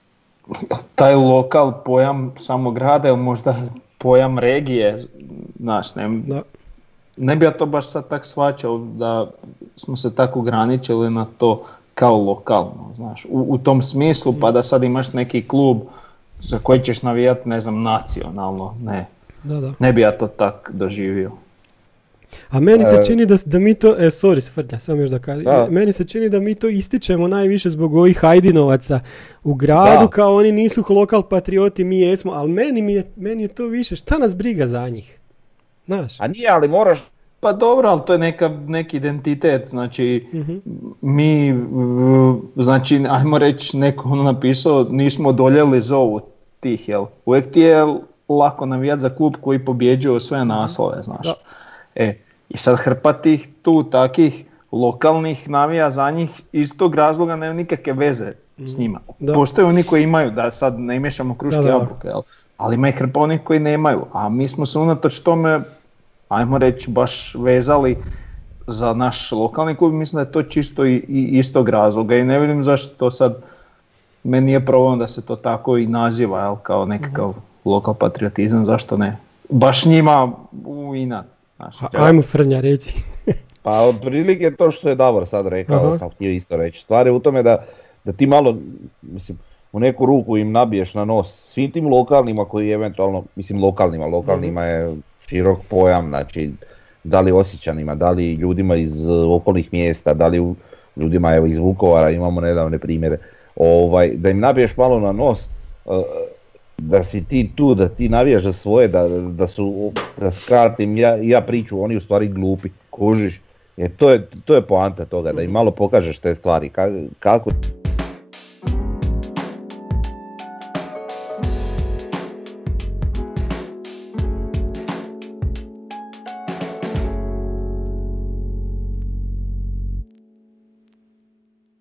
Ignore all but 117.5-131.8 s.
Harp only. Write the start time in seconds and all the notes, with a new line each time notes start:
Already playing: F#3 B3 C#4 D#4 A4
118.62 F#3 B3
118.67 C#4 D#4
118.72 G4
118.78 G#3
119.71 A5
120.04 A5
120.40 F#5
120.60 F#5
120.74 D#5
120.95 A4 C#5 D#5
121.08 B4 F#5
121.29 A4 D#5
121.37 G#3 B3
121.42 E4 F#4
121.47 G#4
123.13 G#3 B3 E4 F#4
123.18 G#4
124.14 A3 C#4
124.18 E4 F#4
124.23 G#4
125.90 G#5
126.26 C#5 F#5
126.47 E5
126.60 A4 C#5 E5
126.80 F#4 C#5
126.85 A3
126.90 C#4
126.94 E4
126.99 F#4
127.04 G#4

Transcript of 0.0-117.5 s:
taj lokal pojam samog grada ili možda pojam regije, znaš, ne, Da. ne bi ja to baš sad tak shvaćao da smo se tako ograničili na to kao lokalno, znaš, u, u tom smislu pa da sad imaš neki klub za koji ćeš navijat, ne znam, nacionalno, ne, Da, da. ne bi ja to tak doživio. A meni se E, čini da, da mi to, e, sorry Svrlja, samo još da kažem, Da. meni se čini da mi to ističemo najviše zbog ovih Hajdinovaca u gradu, Da. kao oni nisu lokal patrioti, mi jesmo, ali meni, mi je, meni je to više, šta nas briga za njih? Znaš? A nije, ali moraš Pa dobro, ali to je neka, neki identitet, znači Mhm. mi, znači ajmo reći, neko ono napisao, nismo odoljeli zovu tih, jel? Uvijek ti je lako navijat za klub koji pobjeđuje sve naslove, znaš. Da. E, i sad hrpa tih tu takih lokalnih navija za njih iz tog razloga nema nikakve veze s njima. Da. Postoje oni koji imaju, da sad ne miješamo kruške Da, jabuke, jel? ali ima i hrpa onih koji nemaju, a mi smo se unatoč tome, ajmo reći, baš vezali za naš lokalni klub, mislim da je to čisto i, i istog razloga i ne vidim zašto to sad, meni nije problem da se to tako i naziva, jel, kao nekakav lokal patriotizam, zašto ne? Baš njima u inat. Znaš, Ajmo Frnja, reci. Pa otprilike to što je Davor sad rekao, Aha. sam htio isto reći. Stvar je u tome da, da ti malo, mislim, u neku ruku im nabiješ na nos svim tim lokalnima koji eventualno, mislim lokalnima, lokalnima je širok pojam, znači da li osjećanima, da li ljudima iz uh, okolnih mjesta, da li ljudima evo iz Vukovara, imamo nedavne primjere, ovaj, da im nabiješ malo na nos, uh, da si ti tu, da ti navijaš za svoje, da, da su, da skratim ja, ja priču, oni u stvari glupi, kužiš, jer to je, to je poanta toga, da im malo pokažeš te stvari, ka- kako